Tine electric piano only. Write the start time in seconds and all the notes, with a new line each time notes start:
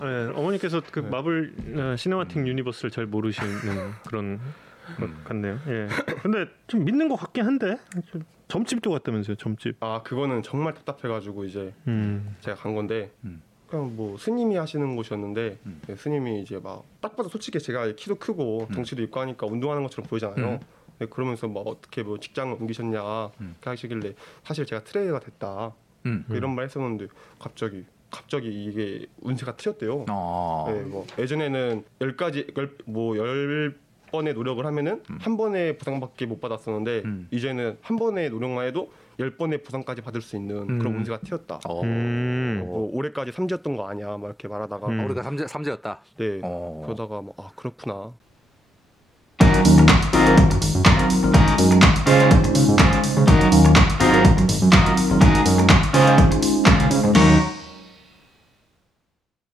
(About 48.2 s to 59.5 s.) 49.40 F#3 C#4 D#4 F4 A#4
49.65 F#3 C#4 D#4 F4 A#4
50.13 F#3 C4 D#4 F4 D#5
50.26 F#3 C4 D#4 F4 A#4
50.99 F#3 C4 D#4 F4 A#4
51.23 F#3 C4 D#4 F4 A#4
51.58 G#3 C#4 D#4 F#4 A#4
52.06 G#3 C#4 D#4 F4 C5
52.19 G#3 C#4 D#4 F4 C5
53.27 F#3 C#4 D#4 F4 A#4
53.52 F#3 C#4 D#4 F4 A#4
54.00 F#3 C4 D#4 F4 D#5
54.13 F#3 C4 D#4 F4 A#4
54.86 F#3 C4 D#4 F4 A#4
55.10 F#3 C4 D#4 F4 A#4
55.45 G#3 C#4 D#4 F#4 A#4
55.94 G#3 C#4 D#4 F4 C5
56.07 G#3 C#4 D#4 F4 C5
57.14 F#3 C#4 D#4 F4 A#4